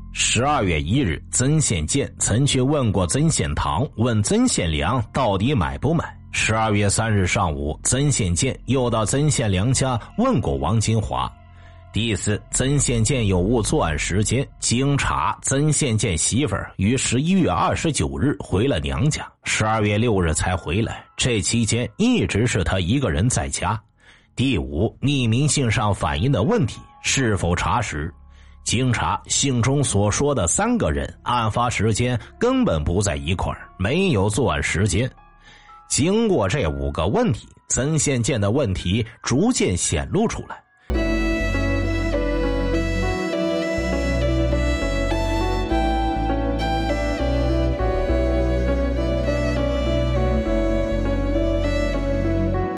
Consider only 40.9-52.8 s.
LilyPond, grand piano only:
\new Staff \with { instrumentName = "Grand piano" } { \time 4/4 \key b \minor \tempo 4 = 101 e'4 cis'8 e'8 d'8 cis'8 e'8 fis'8 | e'4 cis'8 e'8 d'8 cis'8 e'8 fis'8 | e'4 cis'8 e'8 d'8 cis'8 e'8 fis'8 | e'4 cis'8 e'8 d'8 cis'8 e'8 fis'8 |
e'4 cis'8 e'8 d'8 cis'8 e'8 fis'8 | }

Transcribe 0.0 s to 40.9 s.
十二月一日，曾宪建曾去问过曾宪堂，问曾宪良到底买不买。十二月三日上午，曾宪建又到曾宪良家问过王金华。第四，曾宪建有误作案时间。经查，曾宪建媳妇儿于十一月二十九日回了娘家，十二月六日才回来。这期间一直是他一个人在家。第五，匿名信上反映的问题是否查实？经查，信中所说的三个人，案发时间根本不在一块没有作案时间。经过这五个问题，曾宪建的问题逐渐显露出来。